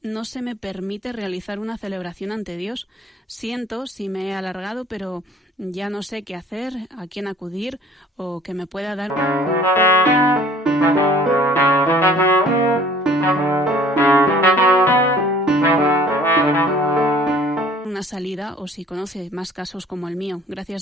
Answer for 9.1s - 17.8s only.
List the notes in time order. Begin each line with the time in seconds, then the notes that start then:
9.16 C#3 D3 D4
9.46 E3 F#3 F#4
9.62 F#3
9.76 F#3 A3 A4
10.06 D3 B3 D4
10.36 A3 A4
10.66 D3 D4
10.81 D3 E3 D4
10.95 D3 G3 G4
11.26 C#3 B3 B4
11.56 C#3 D3 D4
11.86 E3 E4
12.01 F#3
12.16 F#3 F#4
12.46 C#3 A#3 C#4
12.75 F#3 F#4
13.06 D3 D4
13.21 D3 F#3 D4
13.36 D3 F#3 F#4
13.66 C#3 A3 A4
13.96 C#3 D3 D4
14.27 E3 G3 G4
14.42 F#3
14.56 F#3 B3 B4
14.87 C#3 B3 C#4
15.17 G3 G4
15.47 D3 D4
15.62 D3 E3 D4
15.77 D3 F#3 F#4
16.07 C#3 A3 A4
16.22 E3
16.36 D3 D4
16.43 D3
16.52 E3
16.67 D3 F#3 F#4
16.96 A3 A4
17.26 D3 D4
17.57 A3 A4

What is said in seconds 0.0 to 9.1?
no se me permite realizar una celebración ante Dios. Siento si me he alargado, pero ya no sé qué hacer, a quién acudir o que me pueda dar